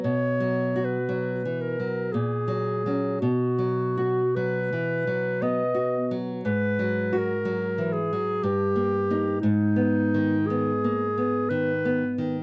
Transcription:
X:1
M:3/4
L:1/16
Q:1/4=58
K:B
V:1 name="Clarinet"
c3 B3 A2 G4 | F4 B4 d3 z | B3 A3 G2 =G4 | D4 G4 B3 z |]
V:2 name="Nylon-string guitar" clef=bass
(3B,,2 F,2 F2 (3F,2 E,2 F,2 (3A,,2 F,2 [F,C]2 | (3B,,2 F,2 F2 (3F,2 E,2 F,2 (3B,2 F2 F,2 | (3G,,2 F,2 F2 (3F,2 E,2 F,2 (3=G,,2 A,2 [A,D]2 | (3G,,2 B,2 D,2 (3B,2 A,2 B,2 (3D,2 B,2 D,2 |]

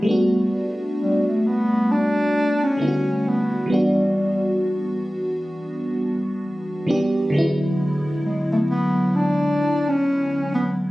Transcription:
X:1
M:4/4
L:1/16
Q:"Swing 16ths" 1/4=66
K:Edor
V:1 name="Bass clarinet"
z4 G, A, B,2 D3 C3 B,2 | G,4 z12 | z4 ^G, A, B,2 D3 C3 B,2 |]
V:2 name="FM electric piano"
[G,A,B,DF]12 [D,G,A,B,EF]4 | [E,G,B,DF]12- [E,G,B,DF]2 [E,G,B,DG]2 | [D,F,^G,B,E]16 |]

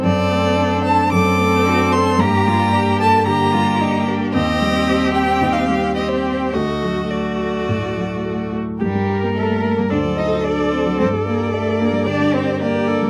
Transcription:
X:1
M:4/4
L:1/16
Q:1/4=111
K:Gm
V:1 name="Violin"
d6 a2 d'6 c'2 | b6 a2 b6 z2 | e6 g3 f3 e c3 | e4 d8- d2 z2 |
G4 A3 B d2 e2 d4 | c2 B2 A2 B2 d2 c2 B4 |]
V:2 name="Violin"
A8 A8 | G8 G8 | G12 G4 | ^F4 F8- F2 z2 |
B8 c4 d2 c2 | d12 d4 |]
V:3 name="Cello"
C4 D4 A4 ^F2 A2 | G2 F2 G2 A2 G2 F2 E2 D2 | C4 G4 E2 G6 | ^F12- F2 z2 |
G,4 A,3 B, D2 E2 D4 | C2 B,2 A,2 B,2 D2 C2 B,4 |]
V:4 name="Viola"
C8 C8 | B,8 B,8 | C12 C4 | A,4 A,8- A,2 z2 |
G2 B6 A8- | A8 G4 G2 A2 |]
V:5 name="Grand piano"
^F,,2 A,2 D2 c2 F,,2 A,2 D2 c2 | G,,2 G,2 D2 B2 D,2 G,2 D2 B2 | E,,2 G,2 C2 G2 E,,2 G,2 C2 G2 | D,,2 ^F,2 A,2 A2 A,,2 F,2 A,2 A2 |
G,, G, G B, B G B, G, D,, ^F, A ^F c A C F, | G,, G, B G d B D G, D, G, B G d B D G, |]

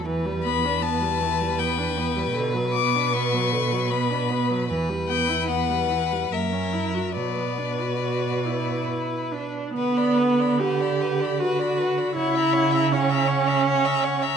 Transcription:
X:1
M:3/4
L:1/16
Q:1/4=76
K:Bm
V:1 name="Violin"
z2 b2 a4 g4 | z2 d'2 c'4 b4 | z2 g2 f4 e4 | d8 z4 |
f b f b f b f b f b f b | f ^a f a f a f a f a f a |]
V:2 name="Violin"
B12- | B12 | B8 ^A4 | B8- B3 z |
B d B d B d B d B d B d | c e c e c e c e c e c e |]
V:3 name="Viola"
E, G, B, D B, G, E, G, B, D B, G, | D, F, B, D B, F, D, F, B, D B, F, | E, G, B, E B, G, E, G, ^A, C E F | F, B, D F F2 E4 D2 |
B,4 G4 F4 | E4 C8 |]
V:4 name="Cello" clef=bass
E,,12 | B,,12 | E,,8 F,,4 | B,,8- B,,3 z |
D,12 | C,12 |]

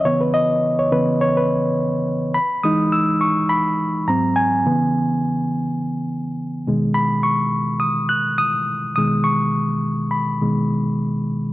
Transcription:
X:1
M:4/4
L:1/16
Q:"Swing 16ths" 1/4=104
K:B
V:1 name="Reed electric piano"
c B d3 c B2 c B4 z3 | b2 d'2 e'2 c'2 b4 a2 g2- | g8- g2 z6 | b2 c'4 d'2 f'2 d'4 d'2 |
c'6 b8 z2 |]
V:2 name="Reed electric piano" clef=bass
[C,E,B,]6 [C,E,B,]2 z8 | z2 [E,G,D]8- [E,G,D]2 [G,,F,^B,]2 z2 | [C,E,B,]6 z8 [B,,D,G,]2 | z12 z2 [B,,D,G,]2- |
[B,,D,G,]8 [B,,D,G,]2 z6 |]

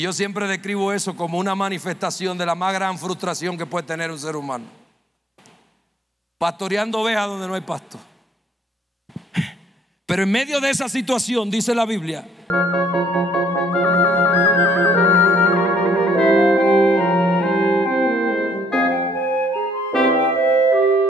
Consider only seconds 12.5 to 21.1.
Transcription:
X:1
M:3/4
L:1/16
Q:1/4=148
K:Bbdor
V:1 name="Flute"
f'2 d'2 b4 d'4 | [K:Fm] f'6 a'2 g'4 | f'6 d'2 z4 | =e2 f2 g4 b4 |
a4 g4 z4 | f2 g2 a4 b2 c'2- | c'2 g2 =e6 z2 |]
V:2 name="Oboe"
d2 d2 d2 d2 d2 d2 | [K:Fm] f d f d f d f d f d f d | B d B d B d B d B d B d | c4 c4 B4 |
c4 c6 z2 | A2 z8 z2 | G2 z8 z2 |]
V:3 name="Clarinet"
F2 F2 F2 F2 F2 F2 | [K:Fm] F A F A F A F A F A F A | G F G F G F G F G F G F | =E4 E4 F4 |
=E4 E6 z2 | z4 c4 A4 | =e4 c4 G4 |]
V:4 name="French horn" clef=bass
F,2 F,2 F,2 F,2 F,2 F,2 | [K:Fm] F, A, F, A, F, A, F, A, F, A, F, A, | F, G, F, G, F, G, F, G, F, G, F, G, | G,4 G,4 F,4 |
G,4 C2 B,2 A,2 G,2 | C2 z8 z2 | C2 z8 z2 |]
V:5 name="Bassoon" clef=bass
D,2 D,2 D,2 D,2 D,2 D,2 | [K:Fm] D,12 | B,,12 | C,8 D,4 |
C,8- C,2 z2 | F,,4 z8 | =E,,4 z8 |]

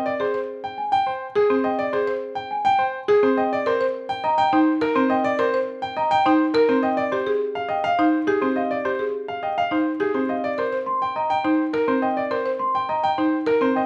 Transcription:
X:1
M:3/4
L:1/16
Q:1/4=104
K:Eb
V:1 name="Celesta"
z4 z a g z4 g | z4 z a g z4 g | z4 z b g z4 g | z4 z b g z4 g |
z4 z g f z4 f | z4 z g f z4 f | z3 c' z b g z4 g | z3 c' z b g z4 g |]
V:2 name="Grand piano"
d c z2 g z g c z A c e | d c z2 g z g c z A c e | d c z2 g e g c z B c e | d c z2 g e g c z B c e |
d c z2 f e f c z A c e | d c z2 f e f c z A c e | d c z2 g e g c z B c e | d c z2 g e g c z B c e |]
V:3 name="Marimba"
z A c z6 A C z | z A c z6 A C z | z B c z4 E z B C z | z B c z4 E z B C z |
z G A z4 E z G C z | z G A z4 E z G C z | z B c z4 E z B C z | z B c z4 E z B C z |]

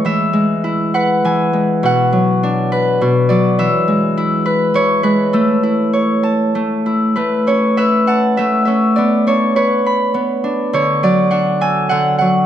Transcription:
X:1
M:3/4
L:1/8
Q:1/4=101
K:A
V:1 name="Harp"
e3 f g2 | f3 z2 d | e2 z2 c B | A4- A z |
B c e f e e | d c B3 z | c d f g f f |]
V:2 name="Harp"
[E,G,B] G, E B E, G, | B,, F, D B B,, F, | E, G, E B E, G, | A, E c a A, E |
A, C B a A, C | B, D c b B, D | D, F, D A D, F, |]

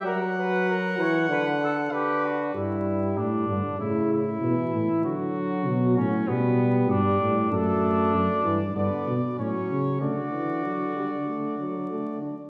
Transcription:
X:1
M:4/4
L:1/8
Q:1/4=96
K:Glyd
V:1 name="Trumpet"
f6 B2 | z8 | z8 | [K:D] A2 d2 d2 c2 |
d6- d z |]
V:2 name="Trumpet"
^A B A c B =A G F | E2 D2 E E3 | F3 C B,2 D2 | [K:D] D4 B, z C2 |
F6- F z |]
V:3 name="Euphonium" clef=bass
F,3 E, D,2 D,2 | G,3 D, C,2 E,2 | F,4 G,4 | [K:D] A,3 E, D, z F,2 |
A, E, F, G, A, F, A, D |]
V:4 name="Bass trombone" clef=bass
z8 | G,,2 A,, G,, A,,2 B,, A,, | D,2 B,, A,, B,,2 G,, A,, | [K:D] F,,2 F,, G,, G,, B,, A,, C, |
D,6- D, z |]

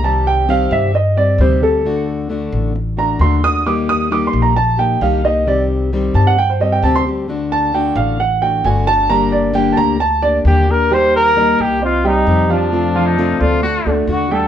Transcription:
X:1
M:4/4
L:1/16
Q:1/4=132
K:Cdor
V:1 name="Grand piano"
a2 g2 f2 =e2 _e2 d2 c2 A2- | A2 z8 b2 c'2 e'2 | d'2 e'2 (3d'2 c'2 b2 a2 g2 f2 e2 | d2 z4 a ^f g c e g a c' z2 |
z2 a2 g2 f2 ^f2 g2 _a2 =a2 | b2 d2 g2 [ab]2 a2 d2 z4 | [G,Gg]4 [B,Be]4 [Cce]2 [G,Gg]4 [F,Ff]2- | [F,Ff]2 [F,Ff]4 [A,Ad]4 [A,Ad]4 [G,Gg]2 |]
V:2 name="Flugelhorn"
z16 | z16 | z16 | z16 |
z16 | z12 G2 B2 | c2 B4 G2 F2 E4 D2- | D8- D2 z2 ^F2 A2 |]
V:3 name="Trumpet"
z16 | z16 | z16 | z16 |
z16 | z16 | z16 | z2 F E3 F2 ^F3 z4 z |]
V:4 name="Steel-string acoustic guitar"
[C,E,G,CG]4 [C,E,G,CG]4 z2 [G,CG]2 [C,E,G,CG]2 [G,CG]2 | [D,A,D^F]4 [D,A,DF]4 z2 [A,DF]2 [D,A,DF]2 [A,DF]2 | [E,G,B,EG]4 [E,G,B,EG]4 z2 [B,EG]2 [E,G,B,EG]2 [B,EG]2 | [C,E,G,CG]4 [C,E,G,CG]4 z2 [G,CG]2 [C,E,G,CG]2 [G,CG]2 |
[D,A,D^F]4 [D,A,DF]4 z2 [A,DF]2 [D,A,DF]2 [A,DF]2 | [D,G,B,DG]4 [D,G,B,DG]4 z2 [B,DG]2 [D,G,B,DG]2 [B,DG]2 | [E,G,B,EG]4 [E,G,B,EG]4 z2 [G,CG]2 [C,E,G,CG]2 [G,CG]2 | [C,F,A,CF]4 [C,F,A,CF]4 z2 [A,D^F]2 [D,A,DF]2 [A,DF]2 |]
V:5 name="Upright bass" clef=bass
C,,6 G,,6 D,,4- | D,,6 A,,,6 E,,4- | E,,6 B,,,6 C,,4- | C,,6 G,,6 D,,4- |
D,,6 A,,,6 G,,,4- | G,,,6 D,,6 E,,4- | E,,6 C,,6 F,,4- | F,,6 D,,4 D,,2 E,,4 |]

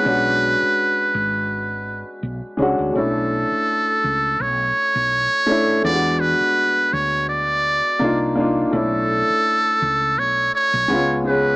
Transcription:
X:1
M:4/4
L:1/16
Q:"Swing 16ths" 1/4=83
K:Bdor
V:1 name="Muted trumpet"
B12 z4 | A8 c8 | d2 B4 c2 d6 z2 | A8 c2 c4 B2 |]
V:2 name="Upright piano"
[G,CDF]8 z6 [G,CDF]2 | [A,CDE]8 z6 [A,CDE]2 | [G,B,D^EF]8 z4 [_B,D_E=F]2 [B,DEF]2 | [A,CDE]8 z4 [G,B,C^E]2 [G,B,CG]2 |]
V:3 name="Fretless electric bass" clef=bass
B,,,3 z3 G,,,4- G,,, z B,,, z C,, D,, | B,,,3 z3 C,,2 B,,,2 z B,,,2 z3 | E,,3 z3 D,,4- D,, z =C,,4 | B,,,3 z3 C,,2 B,,,2 z B,,, C,,4 |]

